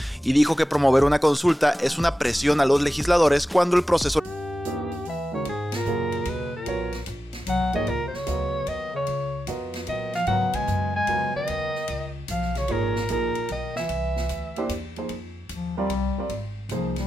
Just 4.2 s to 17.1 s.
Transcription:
Already playing: G2 G4
4.25 D#2, open hi-hat
4.65 E3 A#3 C#4 D#4 G4, closed hi-hat
4.92 open hi-hat
5.05 E3, open hi-hat
5.09 E5
5.32 C#3 D#3 G#3 C#4 F#4 A#4 C#5
5.45 G#2 G#4, ride
5.72 A#2, snare, ride
5.76 A#4
5.85 F#2 C#3 F#3 A#3 F4 G#4, hi-hat pedal
6.12 ride
6.25 D#2 B2 B4, ride
6.56 A#2 A#4
6.66 B1 F#3 B3 F4 A#4 C#5, ride
6.93 snare, ride
7.06 A#1, hi-hat pedal, ride
7.33 snare, ride
7.47 C2 F#3 F#5, hi-hat pedal, ride
7.61 B1
7.73 G#1 D#3 F3 A#3 D#4 G#4 C#5 D#5, ride
7.87 C#2 A#2 A#4, ride
8.04 C3 C5
8.13 C#3 C#5, muted upright bass stroke, snare
8.27 D2 F#3 B3 F4 A#4 D#5, hi-hat pedal, ride
8.67 D#2 D#3 D#5, ride
8.94 C#3 C#5
9.07 C#2, ride
9.47 F2 B3 F4 F#4 A#4 D#5, hi-hat pedal, ride
9.74 snare, ride
9.87 A#2 D#3 F#3 B3 F4 A#4 D#5, ride
10.13 F3 F5, snare, ride
10.27 G#2 C#3 F#3 B3 F4 A#4 F#5, ride
10.53 G#3 G#5, muted upright bass stroke, kick, ride
10.67 F#2, hi-hat pedal
10.96 G#3 G#5
11.07 F2 C#3 F#3 B3 F4 A#4, ride
11.35 D#3 D#5, muted upright bass stroke
11.48 D#2, ride
11.75 snare
11.88 C#2, ride
12.28 B1 F3 F5, hi-hat pedal, ride
12.42 snare
12.55 C#3 C#5, snare, ride
12.68 G#1 A#2 F3 A#3 D#4 G#4 A#4 C#5, ride
12.96 snare
13.09 A#1 A#2 F3 A#3 D#4 G#4 A#4, hi-hat pedal, ride
13.35 muted upright bass stroke, ride
13.49 B1 D#3 D#5, ride
13.76 E3 E5, snare
13.89 C2, ride
14.16 snare
14.29 D2, hi-hat pedal, ride
14.56 A#3 D4 E4 G4 C5, ride
14.69 E2, hi-hat pedal, ride
14.96 F3 A#3 D#4 G#4 C5, ride
15.09 F2, ride
15.49 D#2 F3, hi-hat pedal, ride
15.77 G3 C4 F4 A#4 D5
15.89 C2, ride
16.17 G3 C4 F4 A#4 D5, muted upright bass stroke
16.29 G#1, ride
16.69 C2 F3 A#3 D#4 G#4 C5, hi-hat pedal, ride
16.96 G3, snare, ride

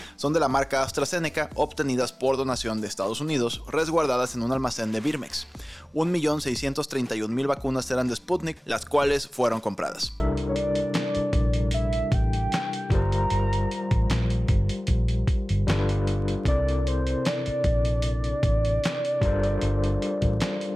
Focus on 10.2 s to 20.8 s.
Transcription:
Already playing: C2 C3 G3 D4 A4
10.20 E4 A#4
10.37 closed hi-hat
10.49 C#5
10.55 D5, closed hi-hat
10.75 closed hi-hat
10.94 D5, snare, clap, closed hi-hat
11.15 muted fingered electric bass stroke, closed hi-hat
11.33 A#1, kick, closed hi-hat
11.53 closed hi-hat
11.71 E5, closed hi-hat
11.93 closed hi-hat
12.12 A1 G5, kick, closed hi-hat
12.33 closed hi-hat
12.52 snare, clap, closed hi-hat
12.73 closed hi-hat
12.90 G1 G3 F4 G4 A#4 A#5, kick, closed hi-hat
12.94 C5
13.12 closed hi-hat
13.30 G1, closed hi-hat
13.53 closed hi-hat
13.71 closed hi-hat
13.91 A1, kick, closed hi-hat
14.10 A#1, snare, clap, closed hi-hat
14.30 closed hi-hat
14.48 G1, kick, closed hi-hat
14.69 closed hi-hat
14.87 A#1, kick, closed hi-hat
15.08 closed hi-hat
15.27 kick, closed hi-hat
15.49 G1, closed hi-hat
15.67 G1 G3 D4 F4 A4 B4, snare, clap, closed hi-hat
15.89 closed hi-hat
16.07 closed hi-hat
16.28 closed hi-hat
16.45 C2 C3 C4 E4 A4 A#4 D5, kick, closed hi-hat
16.50 D5
16.69 closed hi-hat
16.87 C5, closed hi-hat
17.07 closed hi-hat
17.25 D5, snare, clap, closed hi-hat
17.46 muted fingered electric bass stroke, closed hi-hat
17.64 A#1, kick, closed hi-hat
17.85 closed hi-hat
18.02 closed hi-hat
18.24 closed hi-hat
18.43 A1, kick, closed hi-hat
18.65 closed hi-hat
18.84 snare, clap, closed hi-hat
19.05 closed hi-hat
19.21 G1 G3 D4 F4 A4, kick, closed hi-hat
19.25 A#4 C5
19.43 closed hi-hat
19.61 G1, closed hi-hat
19.84 closed hi-hat
20.02 closed hi-hat
20.22 A1, kick, closed hi-hat
20.40 snare, clap, closed hi-hat
20.61 closed hi-hat

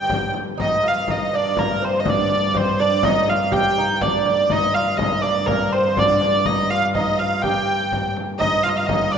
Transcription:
Already playing: G2 G4 G5
0.10 frame drum
0.34 frame drum
0.57 G2 D#4 D#5, frame drum
0.83 F4, frame drum
0.88 F5
1.08 D#4 D#5, frame drum
1.33 D4 D5
1.57 A#3 A#4, frame drum
1.81 C4 C5, frame drum
2.00 D#5
2.06 D4 D5, frame drum
2.30 frame drum
2.54 C4 C5, frame drum
2.78 D4 D5, frame drum
3.03 D#4 D#5, frame drum
3.28 F4 F5, frame drum
3.52 G4 G5, frame drum
3.77 D#4, frame drum
4.01 D4 D5, frame drum
4.25 D4, frame drum
4.50 G2 D#4 D#5, frame drum
4.74 F4 F5, frame drum
4.97 D#4 D#5, frame drum
5.22 D4 D5, frame drum
5.46 A#3 A#4, frame drum
5.72 C4 C5, frame drum
5.97 D4 D5, frame drum
6.21 D4, frame drum
6.45 D#4 D#5, frame drum
6.70 F4 F5, frame drum
6.95 D#4 D#5, frame drum
7.19 F4 F5, frame drum
7.42 G4 G5, frame drum
7.92 frame drum
8.17 frame drum
8.39 G2 D#4 D#5, frame drum
8.63 F4 F5, frame drum
8.69 D#5
8.77 F4 F5
8.86 D#4 D#5, frame drum
9.12 D4 D5, frame drum

